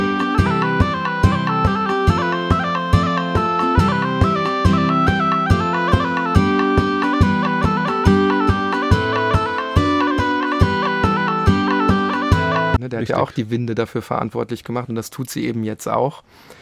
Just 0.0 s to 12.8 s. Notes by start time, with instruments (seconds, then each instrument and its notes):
Already playing: steel-string acoustic guitar G3 B3 D4 G4, bagpipes G4
0.19 steel-string acoustic guitar B3 D4 G4, bodhran
0.35 steel-string acoustic guitar C3 E3 G3, bagpipes G4 A4, bodhran
0.39 steel-string acoustic guitar C4 G4
0.46 bagpipes B4
0.51 bagpipes A4
0.62 bagpipes B4, bodhran
0.80 steel-string acoustic guitar E3 G3 C4 G4, bagpipes D5, bodhran
0.94 bagpipes C5
1.05 bagpipes B4, bodhran
1.23 steel-string acoustic guitar C3 E3 G3 C4 G4, bagpipes C5, bodhran
1.32 bagpipes C5 D5
1.47 bagpipes A4, bodhran
1.65 steel-string acoustic guitar E3 G3 C4 G4, bagpipes G4, bodhran
1.76 bagpipes A4
1.86 steel-string acoustic guitar C4 G4, bagpipes G4, bodhran
1.91 steel-string acoustic guitar G3
2.07 steel-string acoustic guitar F3 A3 C4 F4, bagpipes A4, bodhran
2.18 bagpipes B4 D5
2.32 bagpipes C5, bodhran
2.50 steel-string acoustic guitar F3 A3 C4 F4, bagpipes E5, bodhran
2.60 bagpipes G5
2.64 bagpipes D5
2.75 bagpipes C5, bodhran
2.93 steel-string acoustic guitar F3 A3 C4 F4, bagpipes D5, bodhran
3.03 bagpipes D5 E5
3.17 bagpipes C5, bodhran
3.35 steel-string acoustic guitar F3 A3 C4 F4, bagpipes A4, bodhran
3.59 steel-string acoustic guitar A3 C4 F4, bodhran
3.75 steel-string acoustic guitar C3 E3, bagpipes B4, bodhran
3.80 steel-string acoustic guitar G3 C4 G4, bagpipes A4
3.88 bagpipes B4 D5
4.02 bagpipes C5, bodhran
4.21 steel-string acoustic guitar E3 G3 C4 G4, bagpipes E5, bodhran
4.36 bagpipes D5
4.45 steel-string acoustic guitar G3 C4 G4, bodhran
4.65 steel-string acoustic guitar C3 E3 G3 C4 G4, bagpipes C5, bodhran
4.73 bagpipes E5
4.78 bagpipes D5
4.89 bagpipes E5, bodhran
5.07 steel-string acoustic guitar E3 G3 C4 G4, bagpipes G5, bodhran
5.20 bagpipes E5
5.32 bodhran
5.46 steel-string acoustic guitar F3, bagpipes G5, bodhran
5.50 steel-string acoustic guitar A3 C4 F4, bagpipes G4
5.61 bagpipes A4
5.73 bagpipes B4, bodhran
5.88 steel-string acoustic guitar F3, bagpipes D5
5.92 steel-string acoustic guitar A3 C4 F4, bagpipes C5, bodhran
6.00 bagpipes D5
6.04 bagpipes B4
6.17 bodhran
6.26 bagpipes A4
6.35 steel-string acoustic guitar G3 B3 D4 G4, bagpipes G4, bodhran
6.59 bodhran
6.77 steel-string acoustic guitar G3 B3 D4 G4, bodhran
7.02 steel-string acoustic guitar B3 D4 G4, bagpipes B4, bodhran
7.13 bagpipes D5
7.21 steel-string acoustic guitar E3 G3 B3 G4, bagpipes B4, bodhran
7.43 bagpipes B4 D5, bodhran
7.61 steel-string acoustic guitar E3 G3 B3 G4, bagpipes A4 D5, bodhran
7.77 bagpipes B4
7.85 steel-string acoustic guitar B3 G4, bagpipes A4 D5, bodhran
7.89 steel-string acoustic guitar G3
8.04 steel-string acoustic guitar G3 B3 D4 G4, bagpipes G4 B4, bodhran
8.30 bagpipes B4, bodhran
8.40 bagpipes A4
8.47 steel-string acoustic guitar G3 B3 D4 G4, bagpipes G4, bodhran
8.72 steel-string acoustic guitar B3 D4 G4, bagpipes B4, bodhran
8.82 bagpipes D5
8.91 steel-string acoustic guitar A2 A3 C4 E4 A4, bagpipes B4, bodhran
9.13 bagpipes B4 D5, bodhran
9.31 steel-string acoustic guitar A3 C4, bagpipes A4 D5, bodhran
9.35 steel-string acoustic guitar E4 A4
9.46 bagpipes B4
9.58 bagpipes C5, bodhran
9.76 steel-string acoustic guitar B3 D4 F#4 B4, bagpipes D5, bodhran
10.01 bagpipes B4, bodhran
10.07 bagpipes C5 D5
10.18 steel-string acoustic guitar B3 D4 F#4 B4, bagpipes B4, bodhran
10.40 bagpipes B4 C5, bodhran
10.52 bagpipes D5, bodhran
10.60 steel-string acoustic guitar E3 G3 B3 G4, bagpipes B4, bodhran
10.83 bagpipes D5, bodhran
10.87 bagpipes B4
11.03 steel-string acoustic guitar E3 G3 B3 G4, bagpipes A4, bodhran
11.17 bagpipes B4
11.28 bagpipes A4, bodhran
11.46 steel-string acoustic guitar G3 B3 D4 G4, bagpipes G4, bodhran
11.68 bagpipes B4 C5, bodhran
11.80 bagpipes A4
11.88 steel-string acoustic guitar G3 B3 D4 G4, bagpipes G4, bodhran
12.10 steel-string acoustic guitar G4, bagpipes B4 D5, bodhran
12.14 steel-string acoustic guitar B3 D4
12.22 bagpipes D5
12.32 steel-string acoustic guitar A2 E3 A3 C4 E4, bagpipes B4, bodhran
12.52 bagpipes B4 D5
12.56 bodhran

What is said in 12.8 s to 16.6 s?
Ne? Der Richtig. hat ja auch die Winde dafür verantwortlich gemacht und das tut sie eben jetzt auch.